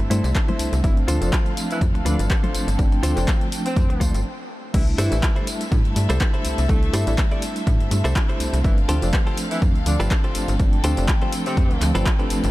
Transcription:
Already playing: C4 A4 E5
0.00 muted clean electric guitar stroke
0.10 G2 G3 A3 D4 E4 A4 C5, open hi-hat, tambourine, high conga, shaker
0.24 C2, closed hi-hat, tambourine
0.35 kick, clap, closed hi-hat, tambourine
0.48 E4 A4 C5, closed hi-hat, high conga, low conga
0.59 C2, open hi-hat, tambourine
0.73 C2, closed hi-hat, tambourine, shaker
0.83 G1 E3 F3 A3 C4 D4 E4 A4 F5, kick, closed hi-hat, tambourine
0.97 muted clean electric guitar stroke, closed hi-hat
1.08 D2 F3 A3 C4 D4 F4 A4 C5, open hi-hat, tambourine
1.21 F1 F3 A3 C4 D4, closed hi-hat, tambourine
1.33 kick, clap, closed hi-hat, tambourine
1.46 closed hi-hat
1.57 open hi-hat, tambourine
1.70 E3 E4, closed hi-hat, tambourine
1.81 F2 F3 A3 C4 D4, kick, closed hi-hat, tambourine
1.94 D2, muted clean electric guitar stroke, closed hi-hat
2.05 D2 D3 F3 A3 C4 D4 F4 A4 B4, open hi-hat, tambourine, high conga, shaker
2.19 G1, closed hi-hat, tambourine
2.30 kick, clap, closed hi-hat, tambourine
2.43 F4 A4 C5, closed hi-hat, high conga, low conga
2.54 G1, open hi-hat, tambourine, shaker
2.67 G1, closed hi-hat, tambourine
2.78 G1 F3 A3 C4 D4 G5, kick, closed hi-hat, tambourine
2.92 muted clean electric guitar stroke, closed hi-hat, shaker
3.03 D2 F3 A3 C4 D4 F4 A4 C5, open hi-hat, tambourine
3.16 F1 F3 A3 C4 D4, clap, closed hi-hat, tambourine
3.28 kick, clap, closed hi-hat, tambourine
3.41 closed hi-hat
3.52 open hi-hat, tambourine, shaker
3.66 C4, closed hi-hat, tambourine
3.76 F2 F3 A3 C4 D4, kick, closed hi-hat, tambourine
3.89 D2, muted clean electric guitar stroke, closed hi-hat, shaker
4.00 D2 F3 A3 C4 D4 F4 A4 C5, kick, open hi-hat, tambourine, high conga, shaker
4.14 G1, closed hi-hat, tambourine
4.74 C2 E3 G3 A3 C4 D4 E4 A4 E5, kick, closed hi-hat, crash, tambourine
4.88 closed hi-hat
4.98 G2 E3 G3 A3 D4 E4 G4 A4 C5, open hi-hat, tambourine
5.11 A1 G3 A3 D4 E4, closed hi-hat, tambourine
5.23 kick, clap, closed hi-hat, tambourine
5.36 E4 G4 A4 C5, closed hi-hat
5.47 open hi-hat, tambourine
5.61 muted clean electric guitar stroke, closed hi-hat, tambourine
5.71 A2 G3 A3 D4 E4, muted clean electric guitar stroke, kick, closed hi-hat, tambourine
5.85 G2, closed hi-hat
5.95 G2 G3 A3 D4 E4, open hi-hat, tambourine
6.09 C2 E4 G4 A4 C5, closed hi-hat, tambourine
6.20 kick, clap, closed hi-hat, tambourine
6.33 E4 G4 A4 C5, closed hi-hat
6.45 C2, open hi-hat, tambourine
6.58 C2, closed hi-hat, tambourine
6.68 C2 G3 A3 D4 E4 A4, kick, closed hi-hat, tambourine
6.83 closed hi-hat
6.93 G2 G3 A3 D4 E4 G4 A4 C5, open hi-hat, tambourine
7.06 A1 G3 A3 D4 E4, closed hi-hat, tambourine
7.18 kick, clap, closed hi-hat, tambourine
7.31 E4 G4 A4 D5, closed hi-hat
7.42 open hi-hat, tambourine
7.56 muted clean electric guitar stroke, closed hi-hat, tambourine
7.66 A2 G3 A3 D4 E4, muted clean electric guitar stroke, kick, closed hi-hat, tambourine
7.80 G2, closed hi-hat
7.91 G2 G3 A3 D4 E4, open hi-hat, tambourine
8.04 C2 E4 G4 A4 C5, closed hi-hat, tambourine
8.16 kick, clap, closed hi-hat, tambourine
8.28 E4 G4 A4 C5, closed hi-hat
8.40 C2, open hi-hat, tambourine
8.53 C2, closed hi-hat, tambourine
8.64 G1 E3 F3 A3 C4 D4 E4 A4 F5, kick, closed hi-hat, tambourine
8.78 closed hi-hat
8.89 D2 F3 A3 C4 D4 F4 G4 A4 C5, open hi-hat, tambourine
9.02 F1 F3 A3 C4 D4, closed hi-hat, tambourine
9.13 kick, clap, closed hi-hat, tambourine
9.27 F4 G4 A4 C5, closed hi-hat
9.37 open hi-hat, tambourine
9.51 E3 E4, muted clean electric guitar stroke, closed hi-hat, tambourine
9.62 F2 F3 A3 C4 D4, kick, closed hi-hat, tambourine
9.75 D2, closed hi-hat
9.86 D2 D3 F3 A3 C4 D4, open hi-hat, tambourine
10.00 G1 F4 G4 A4 B4, closed hi-hat, tambourine
10.11 kick, clap, closed hi-hat
10.24 F4 G4 A4 C5, closed hi-hat
10.35 G1, open hi-hat, tambourine
10.48 G1, closed hi-hat, tambourine
10.59 G1 F3 A3 C4 D4 G5, kick, closed hi-hat, tambourine
10.73 closed hi-hat
10.84 D2 F3 A3 C4 D4 F4 G4 A4 C5, open hi-hat, tambourine
10.97 F1 F3 A3 C4 D4, closed hi-hat, tambourine
11.08 kick, clap, closed hi-hat
11.22 F4 G4 A4 C5, closed hi-hat
11.33 open hi-hat, tambourine
11.46 C3 C4, muted clean electric guitar stroke, closed hi-hat, tambourine
11.57 F2 F3 A3 C4 D4, kick, closed hi-hat, tambourine
11.71 D2, closed hi-hat
11.81 D2 F3 A3 C4 F4, clap, open hi-hat, tambourine
11.94 G1 F3 A3 C4 D4 F4 G4 A4 B4, closed hi-hat, tambourine
12.06 kick, clap, closed hi-hat, tambourine
12.19 F3 A3 C4 D4 F4 G4 A4 B4, closed hi-hat
12.30 G1, open hi-hat, tambourine
12.44 G1, closed hi-hat, tambourine

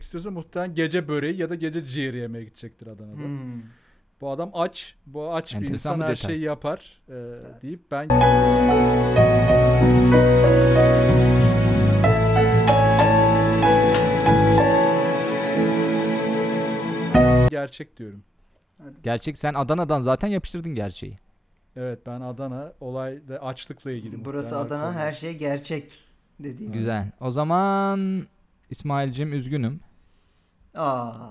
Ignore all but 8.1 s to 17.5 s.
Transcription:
Already playing: B1 B2 F#3 B3 D#4 F#4 A4 B4 C#5 D#5 F#5 G#5 A5
8.21 B4 G#5
8.68 A4 F#5
9.16 A1 F#4 D#5
9.48 B1 C#4 F#4 D#5
9.81 F#3 B3 D#4
9.97 B1
10.12 D#4 B4
10.44 E4 C#5
10.75 F#4 D#5
11.08 B1 F#3 B3 D#4
11.41 A1
11.73 G#1
12.04 A1 C#3 E3 A3 E4 A4 E5
12.36 A4 F#5
12.52 A1
12.67 C#5 G#5, clap
12.99 E3 A3 C#4 C#5 A5, clap
13.62 B4 G#5
13.95 clap
14.26 G#1 E3 A3 C#4 B4 G#5
14.58 A3 C#5 A5
15.54 E3 A3 C#4
17.14 B1 B2 D#3 F#3 B3 F#4 D#5

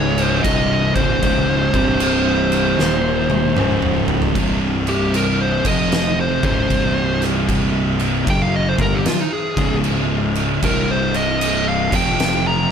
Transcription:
Already playing: C#1 C#2 G#2 C#3 C#5
0.18 crash
0.23 C5
0.43 C1 C2 G2 C3 D#5, kick, crash
0.95 C#1 C#2 G#2 C#3 C5, kick, crash
1.23 C#1 C#2 G#2 C#3, kick, crash
1.74 C1 C2 G2 C3, kick, crash
2.00 crash
2.52 crash
2.79 D#1 D#2 A#2 D#3, snare
3.30 high tom
3.57 C#1 C#2 G#2 C#3, mid tom
3.82 mid tom
4.08 floor tom
4.22 floor tom
4.35 C1 C2 G2 C3, kick, crash
4.87 G4, crash
5.14 A#4, crash
5.41 C5
5.65 F1 F2 C3 F3 D#5, kick, crash
5.92 snare, crash
6.20 C5
6.43 C#1 C#2 G#2 C#3 C5, kick, crash
6.70 C1 C2 G2 C3, kick, crash
7.22 snare, crash
7.49 kick, crash
7.99 crash
8.27 F#1 F#2 C#3 F#3 G5, kick, crash
8.42 F5
8.56 D#5
8.69 C5
8.78 G1 G2 D3 G3 A#4, kick, crash
8.95 G4
9.06 F4, snare, crash
9.21 D#4
9.33 G#4
9.57 C#1 C#2 G#2 C#3, kick, crash
9.84 crash
10.35 crash
10.63 C1 C2 G2 C3 A#4, kick, crash
10.91 C5
11.14 D#5, crash
11.41 crash
11.69 F5
11.92 F1 F2 C3 F3 G5, kick, crash
12.20 snare, crash
12.47 A#5

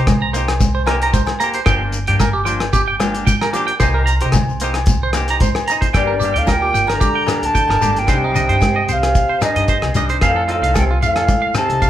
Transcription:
Already playing: C3 G4
0.00 D#4
0.07 kick, cross-stick, closed hi-hat, muted conga, high conga, low conga, low agogo, shekere
0.21 C2 A#5
0.33 A#3 D#4 C5, closed hi-hat, shekere
0.38 G4
0.48 cross-stick, closed hi-hat, low agogo
0.61 kick, closed hi-hat, muted conga, high conga, shekere
0.75 C5
0.86 A#3 D#4 A#4, cross-stick, closed hi-hat, low agogo
0.91 G4
1.01 G4 A#5, closed hi-hat, shekere
1.06 D#4
1.14 C5, kick, closed hi-hat, high conga, shekere
1.27 cross-stick, low agogo
1.40 A#3 G4 A#5, closed hi-hat, shekere
1.54 C5, closed hi-hat
1.66 G1 F3 A#3 D4 G4 G5, kick, cross-stick, closed hi-hat, muted conga, low agogo, shekere
1.83 A#3 D4
1.92 closed hi-hat, shekere
2.07 G2 A#3 D4 G4 G5, closed hi-hat
2.20 A#4, kick, cross-stick, closed hi-hat, muted conga, high conga, low agogo, shekere
2.33 G1 G4
2.45 F3 A#3 D4 G5, closed hi-hat, shekere
2.60 cross-stick, closed hi-hat, low agogo
2.73 G4, kick, closed hi-hat, muted conga, shekere
2.88 G5
3.00 F3 A#3 D4 G4, cross-stick, closed hi-hat, muted conga, high conga, low agogo, shekere
3.14 A#3 D4 G4, closed hi-hat, shekere
3.27 G5, kick, closed hi-hat, high conga, shekere
3.41 A#4, cross-stick, low agogo
3.53 F3 A#3 D4 G4, closed hi-hat, shekere
3.67 G5, closed hi-hat
3.80 C2 A#3 D#4 G4 C5, kick, cross-stick, closed hi-hat, muted conga, low agogo, shekere
3.94 G4 A#4
3.99 D#4
4.06 A#5, closed hi-hat, shekere
4.21 C3 G4 C5, closed hi-hat, shekere
4.25 D#4
4.32 kick, cross-stick, closed hi-hat, muted conga, high conga, low conga, low agogo, shekere
4.49 C2, shekere
4.60 A#3 D#4 C5, closed hi-hat, shekere
4.64 G4
4.74 cross-stick, closed hi-hat, low agogo, shekere
4.86 kick, closed hi-hat, muted conga, high conga, shekere
5.03 C5
5.13 A#3 D#4, cross-stick, closed hi-hat, muted conga, low agogo, shekere
5.17 G4
5.28 G4 A#5, closed hi-hat, shekere
5.32 D#4
5.40 C5, kick, closed hi-hat, high conga, shekere
5.55 cross-stick, low agogo, shekere
5.68 A#5, muted clean electric guitar stroke, closed hi-hat, shekere
5.72 D#4
5.81 C5, kick, closed hi-hat, shekere
5.93 G1 G2 G3 D4 D5 G5, kick, cross-stick, closed hi-hat, muted conga, low agogo, shekere
5.97 A#3 G4
6.07 A#4
6.20 G3 A#3 G4, closed hi-hat, shekere
6.25 D4 G4
6.34 D2 A2 G4 F5 G5, closed hi-hat
6.38 A#3 D4
6.47 A#4 G5, kick, cross-stick, closed hi-hat, high conga, low agogo, shekere
6.52 A#2
6.62 G4
6.74 G1 G5, closed hi-hat, muted conga, shekere
6.87 A#4 A#5, cross-stick, closed hi-hat, low agogo, shekere
6.92 D3
7.00 G4, kick, closed hi-hat, muted conga, high conga, shekere
7.15 G5
7.27 G3 A#3 D4 G4, cross-stick, closed hi-hat, muted conga, low agogo, shekere
7.42 D2 A#3 D4 G4 A5, closed hi-hat
7.46 D3
7.55 G5, kick, closed hi-hat, shekere
7.68 G1 A#4, cross-stick, low agogo
7.81 G1 G3 A#3 D4 G4, closed hi-hat, high conga, shekere
7.94 D4 G4, closed hi-hat
7.98 A#2 A#3 G5
8.07 C2 G3 D4 D#4 C5, kick, cross-stick, closed hi-hat, muted conga, low agogo, shekere
8.12 C3 G5
8.24 D#4
8.32 G3 D4 D#5, shekere
8.36 D#4, closed hi-hat, low conga
8.47 G2 D4 D#4 C5, closed hi-hat
8.61 kick, cross-stick, closed hi-hat, high conga, low agogo, shekere
8.76 D#5
8.88 C2 C3 C5 F5, closed hi-hat, muted conga, shekere
9.03 cross-stick, closed hi-hat, low agogo, shekere
9.15 kick, closed hi-hat, muted conga, shekere
9.29 C5
9.41 G3 D4 D#4 D#5, cross-stick, closed hi-hat, muted conga, low agogo, shekere
9.47 G2
9.54 G2 D#4 D#5, closed hi-hat
9.58 D4
9.68 C5, kick, closed hi-hat, shekere
9.82 C2, cross-stick, low agogo
9.94 C2 G3 D4 D#4 D#5, closed hi-hat, high conga, shekere
10.08 D4 D#4 C5, closed hi-hat
10.21 F2 C4 D#4 A4 F5, kick, cross-stick, closed hi-hat, muted conga, low agogo, shekere
10.27 A2 F5
10.36 A4
10.48 C4 D#4 F4 A4, closed hi-hat
10.53 A2 F5
10.62 C2 A4 F5, closed hi-hat
10.66 D#4
10.74 A4 G5, kick, cross-stick, closed hi-hat, high conga, low agogo, shekere
10.80 C3
10.91 F4
11.01 F2 A2 F5, closed hi-hat, muted conga, shekere
11.05 F5
11.16 A4, cross-stick, closed hi-hat, low agogo, shekere
11.28 muted clean electric guitar stroke, kick, closed hi-hat, muted conga, high conga, shekere
11.42 F5
11.54 C3 C4 D#4 A4 A5, cross-stick, closed hi-hat, muted conga, low agogo, shekere
11.69 C2 D#4 A4, closed hi-hat
11.82 F5, kick, closed hi-hat, shekere

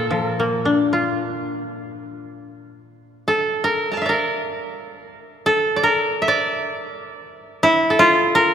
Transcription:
Already playing: A#2 F4 A4
0.10 F3
0.20 A#4
0.40 A#3
0.65 D4
0.93 F4
3.28 A4
3.64 A#4
3.92 A5 A#5
3.97 F5
4.02 E5
4.06 A#4 D5
5.46 A4
5.76 D5
5.83 A#4
6.22 E5
6.28 D5
7.63 E4
7.90 A4
7.99 F4
8.35 A#4

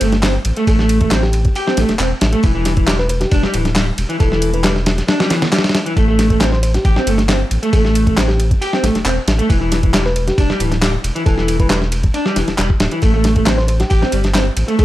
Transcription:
0.01 G1 A3, closed hi-hat, ride
0.12 snare, closed hi-hat
0.23 C4, snare, clap, closed hi-hat, open hi-hat
0.45 A1, closed hi-hat, ride
0.56 A3, closed hi-hat
0.67 A1 A3 A4, kick, closed hi-hat, ride
0.79 A3, snare
0.89 closed hi-hat, ride
1.01 A3, kick, closed hi-hat
1.11 C4, snare, clap, closed hi-hat, ride
1.23 G4, snare
1.33 closed hi-hat, ride
1.45 kick, closed hi-hat
1.55 G4, closed hi-hat, ride
1.67 C4, snare
1.77 A1 A3, snare, closed hi-hat, ride
1.89 E1, snare, closed hi-hat
1.99 E1 C4, clap, closed hi-hat, ride
2.21 A1, snare, closed hi-hat, ride
2.33 A3, closed hi-hat
2.43 E1 E3, kick, closed hi-hat, ride
2.55 E3
2.65 snare, closed hi-hat, ride
2.77 E3, kick, closed hi-hat
2.87 G3, snare, clap, closed hi-hat, ride
2.99 B4, snare
3.09 B4, closed hi-hat, ride
3.21 G4, snare, closed hi-hat
3.31 E1 D4, kick, closed hi-hat, ride
3.43 G3, snare
3.53 D1 E3, closed hi-hat, ride
3.65 snare, closed hi-hat
3.75 G3, snare, clap, closed hi-hat, open hi-hat
3.98 E1, closed hi-hat, ride
4.09 E3, closed hi-hat
4.20 E1 E3 A4, kick, closed hi-hat, ride
4.32 E3, snare
4.42 closed hi-hat, ride
4.54 E3 B4, closed hi-hat
4.64 G3 B4, snare, clap, closed hi-hat, ride
4.76 snare
4.86 snare, closed hi-hat, ride
4.98 snare, closed hi-hat
5.08 D4, snare, closed hi-hat, ride
5.20 G3, snare, ride
5.30 E3, snare, closed hi-hat, ride
5.42 snare, closed hi-hat, ride
5.52 G3, snare, clap, closed hi-hat, ride
5.58 snare, ride
5.64 snare, ride
5.69 snare, ride
5.75 snare, closed hi-hat, ride
5.86 E3, closed hi-hat
5.96 A1 A3, kick, closed hi-hat, ride
6.08 A3
6.19 snare, closed hi-hat, ride
6.30 A3, kick, closed hi-hat
6.41 C4, snare, clap, closed hi-hat, ride
6.52 C5, snare
6.63 C5, closed hi-hat, ride
6.74 G4, snare, closed hi-hat
6.85 A1 G4, kick, closed hi-hat, ride
6.96 C4, snare
7.07 G1 A3, closed hi-hat, ride
7.18 snare, closed hi-hat
7.29 C4, snare, clap, closed hi-hat, open hi-hat
7.51 A1, closed hi-hat, ride
7.63 A3, closed hi-hat
7.73 A1 A3 A4, kick, closed hi-hat, ride
7.85 A3, snare
7.95 closed hi-hat, ride
8.07 A3, kick, closed hi-hat
8.17 C4, snare, clap, closed hi-hat, ride
8.28 G4, snare
8.40 closed hi-hat, ride
8.51 kick, closed hi-hat
8.61 G4, closed hi-hat, ride
8.73 C4, snare
8.83 A1 A3, snare, closed hi-hat, ride
8.94 E1, snare, closed hi-hat
9.05 E1 C4, clap, closed hi-hat, ride
9.27 A1, snare, closed hi-hat, ride
9.39 A3, closed hi-hat
9.49 E1 E3, kick, closed hi-hat, ride
9.61 E3
9.72 snare, closed hi-hat, ride
9.83 E3, kick, closed hi-hat
9.93 G3, snare, clap, closed hi-hat, ride
10.06 B4, snare
10.16 closed hi-hat, ride
10.28 G4, snare, closed hi-hat
10.38 E1 D4, kick, closed hi-hat, ride
10.50 G3, snare
10.60 D1 E3, closed hi-hat, ride
10.72 snare, closed hi-hat
10.82 G3, snare, clap, closed hi-hat, open hi-hat
11.04 E1, closed hi-hat, ride
11.15 E3, closed hi-hat
11.26 E1 E3 A4, kick, closed hi-hat, ride
11.38 E3, snare
11.48 closed hi-hat, ride
11.60 E3 B4, kick, closed hi-hat
11.70 G3 B4, snare, clap, closed hi-hat, ride
11.82 snare
11.92 closed hi-hat, ride
12.04 kick, closed hi-hat
12.14 D4, closed hi-hat, ride
12.26 G3, snare
12.36 E1 E3, snare, closed hi-hat, ride
12.48 E1, snare, closed hi-hat
12.58 E1 G3, snare, clap, closed hi-hat, ride
12.70 kick
12.80 D1, snare, closed hi-hat, ride
12.91 E3, closed hi-hat
13.02 A1 A3, kick, closed hi-hat, ride
13.14 A3
13.24 snare, closed hi-hat, ride
13.35 A3, kick, closed hi-hat
13.46 C4, snare, clap, closed hi-hat, ride
13.58 C5, snare
13.68 C5, closed hi-hat, ride
13.80 G4, snare, closed hi-hat
13.90 A1 G4, kick, closed hi-hat, ride
14.02 C4, snare
14.12 G1 G3, closed hi-hat, ride
14.24 snare, closed hi-hat
14.34 C4, snare, clap, closed hi-hat, open hi-hat
14.57 A1, closed hi-hat, ride
14.68 A3, closed hi-hat
14.79 A1 A3 A4, kick, closed hi-hat, ride

